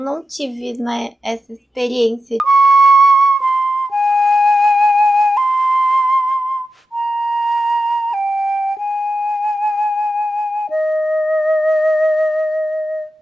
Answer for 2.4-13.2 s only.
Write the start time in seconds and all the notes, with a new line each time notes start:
2.45 C#6
3.42 C6
3.91 G#5
5.37 C6
6.92 A#5
8.14 G5
8.78 G#5
10.70 D#5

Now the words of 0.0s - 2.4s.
não tive né, essa experiência,